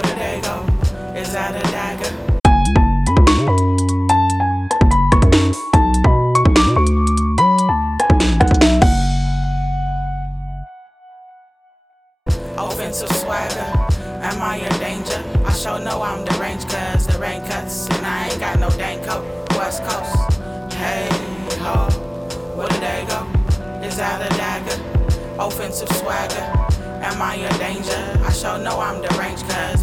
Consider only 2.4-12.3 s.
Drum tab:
CC |------------------------------------------------|------------------------------------------------|------------------------------------------------|------------------------------------------x-----|
HH |x-----x-----------x-----x--------x-----x--x-----|x-----x-----------x-----x-----x--x--------o-----|x-----x-----------x-----x--------x-----x--x-----|x-----x-----------x-----x-----x-x-x-------------|
SD |------------------------o-----------------------|------------------r-----------r-----o-----------|------------------------o-----------------------|------------------r-----o-----r-----o-----------|
BD |o--------o-----------o--------------------------|---------------------o--------o--o--------------|o--------o-----------o--------------------------|---------------------o--------o--o--------o-----|

CC |------------------------------------------------|------------------------------------------------|
HH |------------------------------------------------|------------------------------------------------|
SD |------------------------------------------------|------------------------------------------------|
BD |------------------------------------------------|------------------------------------------------|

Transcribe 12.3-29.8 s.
Offensive swagger. Am I a danger? I sure know I'm the range cause the rain cuts and I ain't got no dang coat. West Coast. Hey ho, Is that a dagger? Offensive swagger. Am I a danger? I sure know I'm the range cause